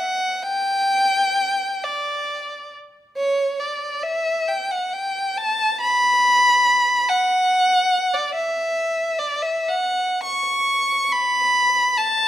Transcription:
violin
Already playing: F#5
0.43 G5
1.84 D5
3.17 C#5
3.59 D5
4.03 E5
4.48 G5
4.71 F#5
4.93 G5
5.38 A5
5.81 B5
7.09 F#5
8.14 D5
8.34 E5
9.19 D5
9.42 E5
9.69 F#5
10.23 C#6
11.12 B5
11.98 A5

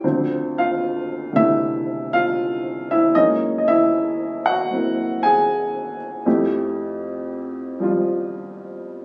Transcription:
upright piano
0.04 D2 D3 F3 C4
0.58 F4 F5
1.33 C3 D3 A3 E4 E5
2.13 F4 F5
2.91 E4 E5
3.15 F#2 E3 G#3 A#3 C#4 D#4 D#5
3.58 D#5
3.68 E4 E5
4.46 F#4 F#5
4.70 F#3 A#3 C4 E4
5.23 G#4 G#5
6.26 F2 A3 E4 G4
7.80 F3 G3 F4

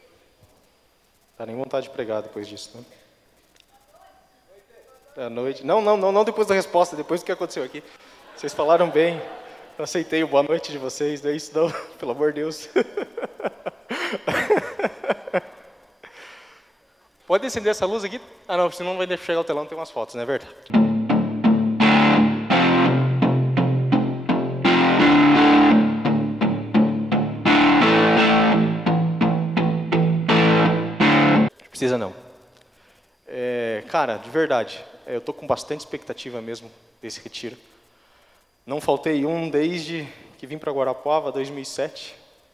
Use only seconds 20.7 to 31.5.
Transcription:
overdriven electric guitar
20.74 D2 A2
21.10 D2 A2
21.44 D2 A2
21.80 D2 A2 D3
22.16 D2 A2
22.50 F2 C3 F3
22.85 F2 C3
23.22 F2 C3
23.58 F2 C3
23.93 F2 C3
24.29 F2 C3
24.65 F2 C3 F3
24.99 D2 A2 D3
25.35 D2 A2 D3
25.70 D2 A2
26.05 D2 A2
26.41 D2 A2
26.74 D2 A2
27.12 D2 A2
27.46 D2 A2 D3
27.81 A2 E3 A3
28.16 A2 E3 A3
28.52 A2 E3
28.86 A2 E3
29.21 A2 E3
29.57 A2 E3
29.92 A2 E3
30.29 A2 E3 A3
30.65 A2 E3
31.01 D2 A2 D3
31.36 D2 A2

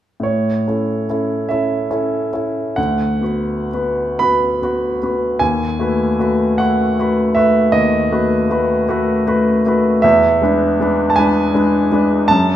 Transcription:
grand piano
0.20 A2 C#5
0.68 C#4 E4 A4
1.09 C#4 E4 A4
1.49 C#4 E4 A4 E5
1.91 C#4 E4 A4
2.33 C#4 E4 A4
2.76 D2 F#5
3.21 B3 F#4 B4
3.74 B3 F#4 B4
4.19 B3 F#4 B4 B5
4.62 B3 F#4 B4
5.03 B3 F#4 B4
5.39 D#2 G#5
5.79 A3 F#4 B4
6.19 A3 F#4 B4
6.58 A3 F#4 B4 F#5
6.99 A3 F#4 B4
7.35 A3 F#4 B4 E5
7.72 D#2 D#5
8.12 A3 F#4 B4
8.50 A3 F#4 B4
8.89 A3 F#4 B4
9.27 A3 F#4 B4
9.66 A3 F#4 B4
10.02 E2 E5
10.42 G#3 D4 B4
10.80 G#3 D4 B4
11.10 A5
11.16 G#3 D4 B4 G#5
11.54 G#3 D4 B4
11.92 G#3 D4 B4
12.28 F#2 A5

